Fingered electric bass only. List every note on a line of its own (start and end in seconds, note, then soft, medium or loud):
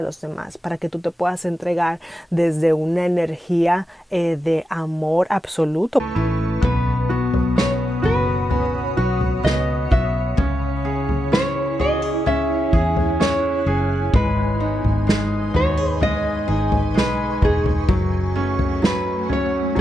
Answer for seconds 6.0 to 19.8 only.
6.00 6.12 C#2 medium
6.16 6.60 A1 medium
6.63 7.29 B1 medium
7.33 8.00 B1 medium
8.04 8.93 F#1 medium
8.97 9.41 B1 medium
9.44 9.88 C#2 medium
9.92 10.35 B1 medium
10.38 12.45 C#2 medium
12.73 13.63 E2 medium
13.66 14.10 F#1 medium
14.14 14.80 G#1 loud
14.84 15.50 G#1 medium
15.55 16.44 D#2 medium
16.49 16.95 G#1 medium
16.95 17.38 B1 medium
17.42 17.85 E1 medium
17.89 19.80 F#1 medium